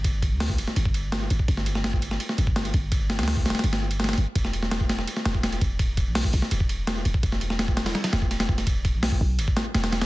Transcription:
<<
  \new Staff \with { instrumentName = "808-style bass" } { \clef bass \time 4/4 \key e \minor \tempo 4 = 167 g,,8. d,8. d,,16 r16 g,,4. g,,16 r16 | g,,2 r8 g,,4 g,,8~ | g,,8. d,8. d,,16 r16 g,,4. g,,16 r16 | e,,2 r8 e,,4 e,,8~ |
e,,8. b,,8. b,,16 r16 e,,4. e,,16 r16 | e,,2 r8 e,,4 e,,8~ | e,,8. b,,8. b,,8 g,,16 r8. e,,4 | }
  \new DrumStaff \with { instrumentName = "Drums" } \drummode { \time 4/4 <bd cymr>8 <bd cymr>8 <hho sn>16 bd16 cymr16 sn16 cymr16 bd16 cymr8 <cymr sn>8 cymr16 bd16 | <bd cymr>16 sn16 cymr16 sn16 <cymr sn>16 bd16 cymr16 sn16 cymr16 sn16 cymr16 bd16 <cymr sn>16 cymr16 <bd cymr>8 | <bd cymr>8 <cymr sn>16 <cymr sn>32 <cymr sn>32 <hho sn>16 bd16 <cymr sn>32 <cymr sn>32 <cymr sn>32 <cymr sn>32 cymr16 <cymr sn>8 cymr16 <cymr sn>32 <cymr sn>32 <cymr sn>32 <cymr sn>32 cymr8 | <bd cymr>16 sn16 cymr16 sn16 <cymr sn>16 bd16 <cymr sn>16 sn16 cymr16 sn16 <cymr sn>16 bd16 <cymr sn>16 cymr16 <bd cymr>8 |
<bd cymr>8 <bd cymr>8 <hho sn>16 bd16 cymr16 sn16 cymr16 bd16 cymr8 <cymr sn>8 cymr16 bd16 | <bd cymr>16 sn16 cymr16 sn16 <cymr sn>16 bd16 <cymr sn>16 <cymr sn>16 <cymr sn>16 <cymr sn>16 <cymr sn>16 bd16 <cymr sn>16 <cymr sn>16 bd16 <cymr sn>16 | <bd cymr>8 <bd cymr>8 <hho sn>16 bd8. cymr16 bd16 <cymr sn>8 <cymr sn>16 <cymr sn>16 <cymr sn>16 <cymr sn>16 | }
>>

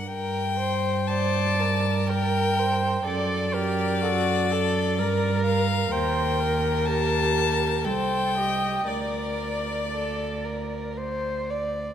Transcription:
<<
  \new Staff \with { instrumentName = "Violin" } { \time 3/4 \key g \minor \tempo 4 = 60 g''4 a''4 g''4 | d''2~ d''8 f''8 | g''4 a''4 g''4 | d''2 r4 | }
  \new Staff \with { instrumentName = "Viola" } { \time 3/4 \key g \minor r4 d''4 bes'8 c''8 | d''8 bes'8 a'8 a'8 bes'4 | c''8 bes'8 g'4 c''8 ees''8 | d''2~ d''8 r8 | }
  \new Staff \with { instrumentName = "Violin" } { \time 3/4 \key g \minor bes'8 c''8 c''8 bes'4. | a'8 g'8 fis'8 a'8 bes'4 | bes'2 a'8 g'8 | bes'4 a'8 bes'8 c''8 d''8 | }
  \new Staff \with { instrumentName = "Cello" } { \clef bass \time 3/4 \key g \minor g,2. | fis,2 g,4 | ees,2 c,4 | d,2. | }
>>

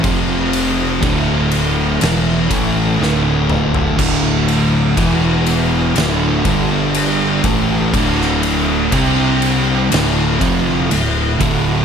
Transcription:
<<
  \new Staff \with { instrumentName = "String machine" } { \time 4/4 \key d \minor \tempo 4 = 61 << { g'4 e'2. | e'2~ e'8 a'4 e'8~ | e'4 d'4 e'2 | } \\ { <f c'>4 <d a>2. | <d a>4 <e b>4 <d a>8 <g d'>4 <d a>8~ | <d a>4 <c g>4 <d a>2 | } >> }
  \new Staff \with { instrumentName = "Distorted electric guitar" } { \clef bass \time 4/4 \key d \minor <f, c f>4 <d, a, d>4 <e, b, e>8 <a, e a>8 <d, a, d>4 | <d, a, d>4 <e, b, e>4 <d, a, d>8 <g, d g>4 <a, e a>8 | <d, a, d>4 <c g c'>4 <d, a, d>8 <f, c f>8 <d, a,>8 <d, a, d>8 | }
  \new Staff \with { instrumentName = "Distorted electric guitar" } { \clef bass \time 4/4 \key d \minor <f, c f>4 <d, a, d>4 <e, b, e>8 <a, e a>8 <d, a, d>4 | <d, a, d>4 <e, b, e>4 <d, a, d>8 <g, d g>4 <a, e a>8 | <d, a, d>4 <c g c'>4 <d, a, d>8 <f, c f>8 <d, a,>8 <d, a, d>8 | }
  \new Staff \with { instrumentName = "Overdriven electric guitar" } { \clef bass \time 4/4 \key d \minor <f, c f>4 <d, a, d>4 <e, b, e>8 <a, e a>8 <d, a, d>4 | <d, a, d>4 <e, b, e>4 <d, a, d>8 <g, d g>4 <a, e a>8 | <d, a, d>4 <c g c'>4 <d, a, d>8 <f, c f>8 <d, a,>8 <d, a, d>8 | }
  \new Staff \with { instrumentName = "Picked electric bass" } { \clef bass \time 4/4 \key d \minor f,,4 d,,4 e,,8 a,,8 d,,4 | d,,4 e,,4 d,,8 g,,4 a,,8 | d,,4 c,4 d,,8 f,,8 d,,8 d,,8 | }
  \new DrumStaff \with { instrumentName = "Drums" } \drummode { \time 4/4 <bd cymr>8 cymr8 <bd cymr>8 cymr8 <cymr sn>8 <bd cymr>8 sn8 toml16 tomfh16 | <cymc bd>8 cymr8 <bd cymr>8 cymr8 <cymr sn>8 <bd cymr>8 cymr8 <bd cymr>8 | <bd cymr>16 sn16 cymr8 <bd cymr>8 cymr8 <cymr sn>8 <bd cymr>8 cymr8 <bd cymr>8 | }
>>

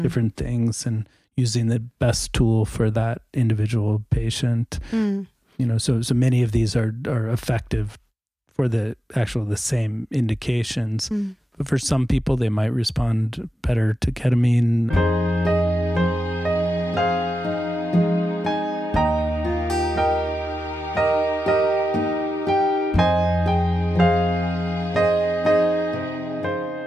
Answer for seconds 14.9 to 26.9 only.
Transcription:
<<
  \new Staff \with { instrumentName = "Grand piano" } { \time 4/4 \key f \minor \tempo 4 = 60 << { c''8 ees''8 c''8 ees''8 f''4. aes''8 | bes''4 g''4 ees''8 ees''4 g''8 | aes''8 g''8 f''4 ees''8 ees''4 c''8 | } \\ { <ees' aes'>2 <aes' c''>2 | <ees'' g''>4 <bes' ees''>4 <g' bes'>8 <g' bes'>4. | <c'' ees''>4 <aes' c''>4 <aes' c''>8 <aes' c''>4. | } >> }
  \new Staff \with { instrumentName = "String section" } { \time 4/4 \key f \minor << { <f aes'>1 | <ees g' bes'>1 | <f aes'>1 | } \\ { <c' ees'>1~ | <c' ees'>1 | c'1 | } >> }
  \new Staff \with { instrumentName = "Steel-string acoustic guitar" } { \time 4/4 \key f \minor << { r8 aes'2 ees'8 aes8 ees'8 | r8 f'16 g'4.~ g'16 g'8 ees'8 g'8 | r8 aes'2 ees'4. | } \\ { f,4 f4 c4 f4 | ees4 bes4 bes,4 bes4 | f,4 f4 c4 c8 des8 | } >> }
  \new Staff \with { instrumentName = "Upright bass" } { \clef bass \time 4/4 \key f \minor f,1 | ees,1 | f,1 | }
>>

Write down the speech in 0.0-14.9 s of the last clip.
different things and using the best tool for that individual patient mm. you know so so many of these are are effective for the actual the same indications. Mm. But for some people, they might respond better to ketamine.